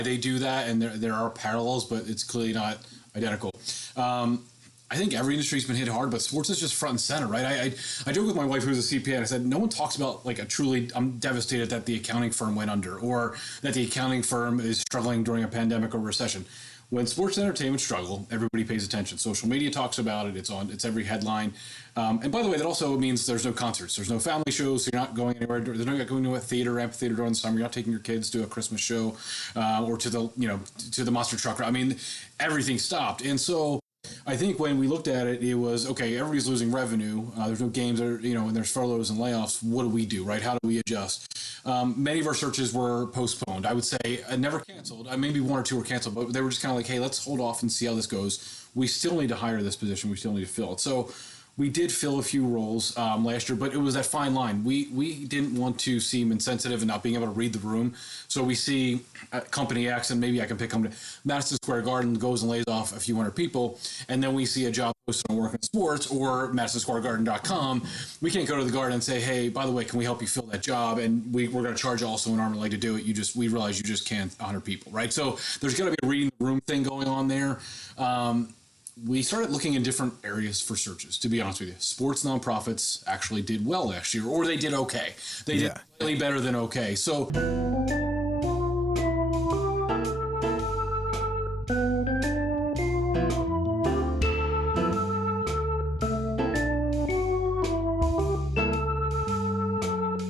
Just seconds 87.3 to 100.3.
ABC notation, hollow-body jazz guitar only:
X:1
M:4/4
L:1/8
Q:"Swing" 1/4=111
K:G
V:1 name="Hollow-body jazz guitar"
[=F,B,E] z6 z | z [_B,EA] z [B,EA] z4 | z4 z [=F,B,E] z2 | [D,A,C=F]3 [=F,B,E] z4 |
z [_B,EA] z6 | z [G,^A,E] z6 |]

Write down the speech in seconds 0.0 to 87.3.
they do that, and there there are parallels, but it's clearly not identical. Um, I think every industry's been hit hard, but sports is just front and center, right? I, I I joke with my wife, who's a CPA, and I said, no one talks about like a truly. I'm devastated that the accounting firm went under, or that the accounting firm is struggling during a pandemic or recession. When sports and entertainment struggle, everybody pays attention. Social media talks about it. It's on. It's every headline. Um, and by the way, that also means there's no concerts. There's no family shows. So you're not going anywhere. There's no going to a theater, amphitheater during the summer. You're not taking your kids to a Christmas show uh, or to the you know to the monster truck. I mean, everything stopped. And so I think when we looked at it, it was okay. Everybody's losing revenue. Uh, there's no games, are, you know, and there's furloughs and layoffs. What do we do, right? How do we adjust? Um, many of our searches were postponed. I would say uh, never canceled. Uh, maybe one or two were canceled, but they were just kind of like, hey, let's hold off and see how this goes. We still need to hire this position. We still need to fill it. So we did fill a few roles um, last year, but it was that fine line. We we didn't want to seem insensitive and not being able to read the room. So we see uh, company X, and maybe I can pick company Madison Square Garden goes and lays off a few hundred people, and then we see a job posted on Work in Sports or MadisonSquareGarden.com. We can't go to the garden and say, hey, by the way, can we help you fill that job? And we, we're going to charge also an arm and leg to do it. You just we realize you just can't 100 people, right? So there's going to be a reading the room thing going on there. Um, we started looking in different areas for searches. To be honest with you, sports nonprofits actually did well last year, or they did okay. They Yeah. did slightly better than okay. So